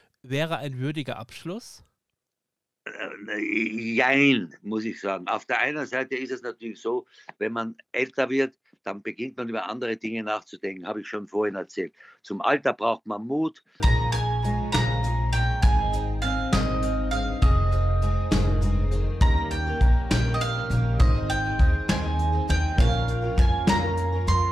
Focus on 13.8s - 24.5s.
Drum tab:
HH |xxxxxx|xxxxxx|xxxxxx|xxxxxx|
SD |---o--|---o--|---o--|---o--|
BD |o-----|o-----|o-----|o-o---|

HH |xxxxxx|xxxxxx|
SD |---o--|---o--|
BD |o-o---|o-o---|